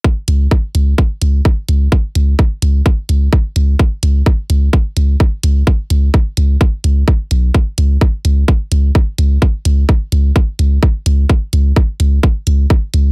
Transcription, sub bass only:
0.28 0.47 C#2 loud
0.75 0.94 C#2 medium
1.22 1.41 C#2 medium
1.69 1.88 C#2 medium
2.15 2.34 C#2 loud
2.62 2.81 C#2 medium
3.09 3.28 C#2 medium
3.56 3.75 C#2 loud
4.03 4.22 C#2 loud
4.50 4.69 C#2 medium
4.97 5.16 C#2 medium
5.44 5.63 C#2 medium
5.90 6.09 C#2 loud
6.37 6.56 C#2 loud
6.84 7.03 C#2 medium
7.31 7.50 B1 medium
7.78 7.97 C#2 loud
8.25 8.44 C#2 medium
8.72 8.91 C#2 medium
9.18 9.37 C#2 loud
9.65 9.84 C#2 loud
10.12 10.31 C#2 medium
10.59 10.78 C#2 medium
11.06 11.25 C#2 medium
11.53 11.72 C#2 loud
12.00 12.19 C#2 medium
12.47 12.66 C#2 medium
12.94 13.12 C#2 medium

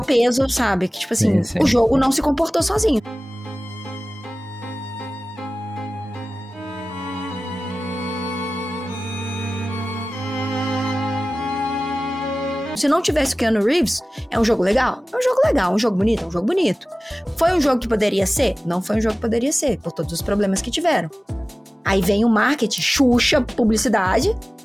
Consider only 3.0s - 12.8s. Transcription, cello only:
3.04 4.10 G#2 medium
4.23 5.23 G#2 medium
5.36 6.39 G#2 medium
6.52 8.91 F#2 medium
8.90 10.10 G2 medium
10.11 11.32 G#2 medium
11.34 12.62 E2 medium
12.65 12.75 F#2 medium

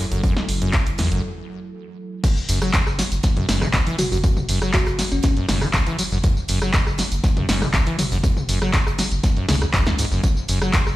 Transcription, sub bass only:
0.11 0.42 F#1 medium
0.49 0.80 F#1 loud
0.87 1.03 F#1 medium
1.12 1.20 F#1 loud
2.49 2.80 F#1 loud
2.86 3.03 F#1 medium
3.12 3.20 F#1 loud
3.49 3.66 F#1 medium
3.74 3.83 C#2 loud
4.12 4.43 F#1 medium
4.49 4.80 F#1 loud
4.87 5.04 F#1 medium
5.12 5.20 F#1 loud
5.49 5.66 F#1 medium
5.74 5.83 C#2 loud
6.12 6.43 F#1 medium
6.49 6.80 F#1 loud
6.87 7.03 F#1 medium
7.12 7.20 F#1 loud
7.49 7.66 F#1 medium
7.74 7.83 C#2 loud
8.12 8.43 F#1 medium
8.49 8.80 F#1 loud
8.87 9.03 F#1 medium
9.11 9.20 F#1 loud
9.49 9.66 C#2 loud
9.74 10.05 C#2 loud
10.12 10.20 F#1 loud
10.48 10.80 F#1 loud
10.87 10.96 F#1 medium

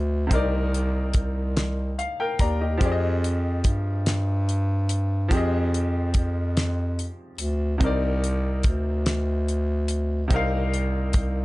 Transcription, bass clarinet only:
0.00 0.33 D2 medium
0.32 1.11 C2 loud
1.15 2.09 C2 medium
2.40 2.77 D#2 medium
2.81 3.60 F2 loud
3.65 5.27 G2 medium
5.31 6.11 F2 loud
6.15 7.13 F2 medium
7.39 7.83 D2 medium
7.81 8.61 C2 loud
8.65 10.33 D2 medium
10.31 11.10 C2 loud
11.15 11.44 C2 medium

